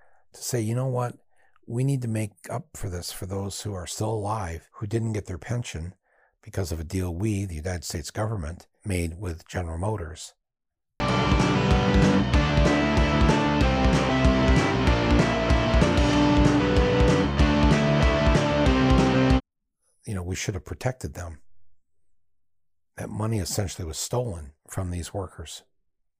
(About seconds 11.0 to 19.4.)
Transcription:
Already playing: G2 D3 G3
11.08 B1 D4 D5, crash
11.25 B1
11.32 kick
11.39 B1, snare, crash
11.53 B1 G2 D3 G3 B3 B4
11.71 B1 G2 D3 G3, kick, crash
11.86 B1 D3 G3
11.90 G2, kick
12.02 F#2, snare, crash
12.19 B1
12.33 D2 D3 A3 D4 D5, kick, crash
12.49 D2
12.57 kick
12.65 D2 E4 E5, snare, crash
12.82 D2
12.97 D2 D3 A3 D4 E4 E5, kick, crash
13.14 D2 D3 A3 D4
13.21 kick
13.28 A2 D3 A3 D4 D5, snare, crash
13.45 D2
13.61 C2 C3 G3 C4 C5, kick, crash
13.77 C2
13.85 kick
13.92 C2, snare, crash
14.10 C2 E4 E5
14.25 C2 C3 G3 C4, kick, crash
14.39 C2 C3 G3 C4
14.48 kick
14.55 G2 C3 G3 C4, snare, crash
14.74 B1
14.87 A#1 A#2 F3 A#3 D4 D5, kick, crash
15.04 A#1
15.11 kick
15.19 A#1 E4 E5, snare, crash
15.34 A#1
15.49 A#1 A#2 E4 E5, kick, crash
15.53 F3 A#3
15.66 A#1 A#2 F3 A#3
15.74 kick
15.81 F2 A#2 F3 D4 D5, snare, crash
15.85 A#3
15.97 B1 G2 D3 G3, kick, crash
16.10 B1 D4 D5, crash
16.29 B1
16.37 kick
16.44 B1, snare, crash
16.60 B1 G2 D3 G3 B3 B4
16.77 B1 G2 D3 G3, kick, crash
16.92 B1 G2 D3 G3
17.00 kick
17.08 F#2, snare, crash
17.23 C#2
17.38 D2 D3 A3 D4 D5, kick, crash
17.55 D2
17.63 kick
17.71 D2 E4 E5, snare, crash
17.88 D2
18.01 D2 D3 A3 E4 E5, kick, crash
18.05 D4
18.19 D2 D3 A3 D4
18.26 kick
18.35 A2 D3 A3 D4 D5, snare, crash
18.50 D2
18.66 C2 C3 G3 C4 C5, kick, crash
18.83 C2
18.90 kick
18.98 C2, snare, crash
19.14 C2 C4 C5
19.30 C2 C3 G3 C4, kick, crash

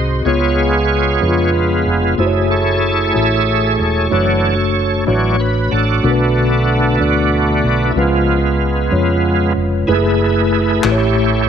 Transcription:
Already playing: C2 G#2 C4 F#4 G#4 C5 D#5
0.25 C#2 C#3 G#3 B3 F4 G#4 C#5
1.21 F2 B3 D4 G#4 B4
1.28 F4
1.86 F1
2.18 F#1 A3 E4 F#4 G#4 C5
2.26 C#5
2.50 E4 A4 C#5
3.13 A1 A3 E4 F#4 A4 C#5 E5
3.79 E1 C#5
4.10 F#1 E3 F#3 A3 D4 F#4 A4 C#5
5.06 A1 E3 F#3 A3 D4 F#4 C#5
5.40 B4
5.71 A1 D4 F#4 A4
6.03 B1 B2 D3 A3 B3 D4 F#4 A#4
6.11 B4
6.99 D2 A3 D4 F#4 D5
7.64 B1
7.90 E4
7.95 C#2 C#3 F3 G#3 B3 C#4 F4 B4
8.91 F2 G#3 C#4 F4 C#5
9.56 F1
9.87 F#1 G#3 A3 E4 G#4 B4
9.94 A3
10.84 A1 A2 A3 E4 G4 B4 C#5, clap
10.92 C#5

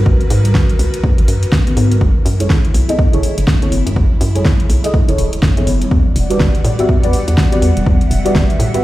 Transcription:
Already playing: F#4 A#4 B4
0.06 G#1, kick
0.21 closed hi-hat
0.30 G#2, open hi-hat
0.44 closed hi-hat, low conga
0.55 kick, snare
0.69 closed hi-hat
0.79 C#2, open hi-hat
0.94 closed hi-hat
1.04 D#2, kick
1.18 G#1, closed hi-hat
1.28 F#2, open hi-hat
1.43 closed hi-hat
1.52 kick, snare
1.67 closed hi-hat, high conga
1.77 G#2, open hi-hat
1.91 closed hi-hat, high conga, low conga
2.01 F#1 E4, kick
2.26 F#2, open hi-hat
2.40 E4 G#4 A4 C#5, closed hi-hat, low conga
2.50 kick, snare
2.65 closed hi-hat
2.74 B1, open hi-hat
2.88 E4 G#4 A4 D#5, closed hi-hat, high conga
2.99 kick
3.13 F#1 E4 G#4 A4 C#5, closed hi-hat
3.23 open hi-hat
3.38 F#1, closed hi-hat
3.48 kick, snare
3.62 E4 G#4 A4 C#5, closed hi-hat, high conga
3.72 F#1, open hi-hat
3.87 F#2, closed hi-hat, high conga, low conga
3.96 F#1, kick
4.21 F#2, open hi-hat
4.35 E4 G#4 A4 C#5, closed hi-hat, low conga
4.45 kick, snare
4.60 closed hi-hat
4.70 B1, open hi-hat
4.84 E4 G#4 A4 D#5, closed hi-hat
4.94 C#2, kick
5.08 F#1 E4 G#4 A4 C#5, closed hi-hat
5.18 E1, open hi-hat
5.33 closed hi-hat
5.43 F#2, kick, snare
5.57 E4 G#4 A4 C#5, closed hi-hat, high conga
5.67 F#1, open hi-hat
5.81 closed hi-hat, high conga, low conga
5.91 E2 G3 D5 F#5, kick
6.16 E1, open hi-hat
6.30 F#4 G4 B4 D5, closed hi-hat, low conga
6.40 kick, snare
6.55 closed hi-hat
6.64 A2, open hi-hat
6.79 F#4 G4 B4 E5, closed hi-hat, high conga
6.89 kick
7.03 E2 F#4 G4 B4 D5, closed hi-hat
7.13 open hi-hat
7.28 E2, closed hi-hat
7.38 kick, snare
7.52 F#4 G4 B4 D5, closed hi-hat, high conga
7.62 E2, open hi-hat
7.76 E1, closed hi-hat, high conga, low conga
7.86 E2 E5, kick
8.01 closed hi-hat
8.11 E1, open hi-hat
8.25 F#4 G4 B4 D5, closed hi-hat, low conga
8.35 kick, snare
8.50 closed hi-hat
8.60 A2, open hi-hat
8.74 F#4 G4 B4 E5, closed hi-hat, high conga

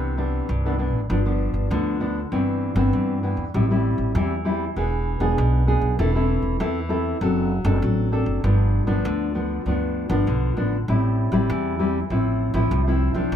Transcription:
Already playing: C2 C3 E3 B3 D4
0.17 E3 B3 D4
0.49 C2 G2
0.65 E3 B3 D4
0.78 E3 B3 D4
0.92 A1
1.10 G1 G2 F3 B3 D4
1.26 F3 B3 D4
1.54 G1
1.71 D2 D3 F3 B3 D4
2.00 F3 B3 D4
2.32 G1 G2 E3 B3 C4
2.76 G1 E3 B3 C4
2.93 G2
3.23 E3 B3 C4
3.37 E2
3.54 A1 A2 G3 C4 E4
3.71 G3 C4 E4
3.98 A1
4.15 E2 E3 G3 C4 E4
4.45 G3 C4 E4
4.76 E1 E3 B3 D4 G#4
5.20 E1 B3 D4 G#4
5.38 B1 B2
5.67 B3 D4 G#4
5.81 B1
5.99 E1 E3 C4 E4 A4
6.15 C4 E4 A4
6.42 E1
6.60 E2 E3 C4 E4 A4
6.89 C4 E4 A4
7.21 F#1 F#3 C4 D4 A4
7.65 F#1 C4 D4 A4
7.82 A1 F#3
8.12 C4 D4 A4
8.26 F#1
8.44 G1 G2 F3 B3 D4
8.87 G1 F3 B3 D4
9.05 D2 D3
9.35 F3 B3 D4
9.66 D2 G2 F3 B3 D4
10.09 G1 F3 B3 D4
10.27 B1 D3
10.57 A1 F3 B3 D4
10.88 A1 A2 G3 C4 E4
11.32 A1 G3 C4 E4
11.50 E2 E3
11.79 G3 C4 E4
12.10 A1 A2 F3 C4 E4
12.54 A1 F3 C4 E4
12.71 C2 A2
12.87 F3 C4 E4
13.14 C2 F3 C4 D4
13.32 A1 A2

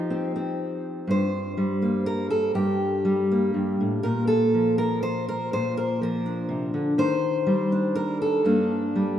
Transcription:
Already playing: F3 D#4
0.10 C4
0.36 C4
1.07 G2 C5
1.57 G3
1.82 A#3
2.06 A#4
2.30 A4
2.55 G2 G4
3.05 G3
3.31 A#3
3.54 G2
3.81 A2
4.03 A#2 A#4
4.27 A4
4.54 F3
4.78 A#4
5.03 C5
5.29 A#4
5.53 A#2 C5
5.77 A#4
6.01 F3 A#4
6.26 D4
6.49 C3
6.74 D3
6.98 D#3 C5
7.47 G3
7.72 D4
7.95 A#4
8.22 A4
8.45 G2 A#3 D4
8.96 G3

